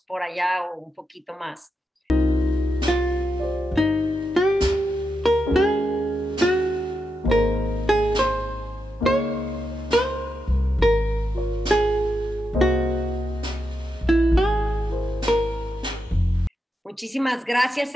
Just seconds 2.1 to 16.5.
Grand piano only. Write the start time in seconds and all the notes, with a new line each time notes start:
Already playing: G3 C4 F4 A#4
3.40 G4 C5 D5
5.46 G#3 C#4 F#4
5.51 A#4
7.24 A#3 D#4 G#4
7.28 C5
9.00 A#3 D#4 G#4
11.35 F4 A#4 C#5
12.54 A#3 G#4 C5 D#5
14.89 E4 A#4 C5